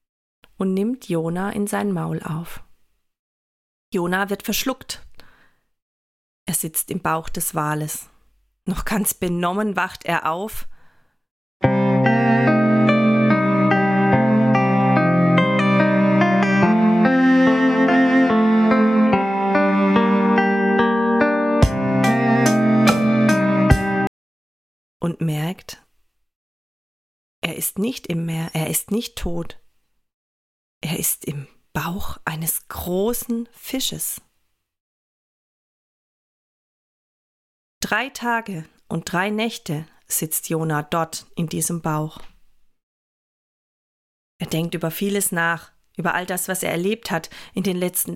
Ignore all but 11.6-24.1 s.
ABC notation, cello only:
X:1
M:6/8
L:1/8
Q:3/8=48
K:Cdor
V:1 name="Cello" clef=bass
G, B, A,2 G, G, | A, G, F, G,3 | A, C2 C A,2 | G,4 z2 |
G, B, A,2 G, G, |]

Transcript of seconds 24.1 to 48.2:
und merkt, er ist nicht im Meer, er ist nicht tot. Er ist im Bauch eines großen Fisches. Drei Tage und drei Nächte sitzt Jona dort in diesem Bauch. Er denkt über vieles nach, über all das, was er erlebt hat in den letzten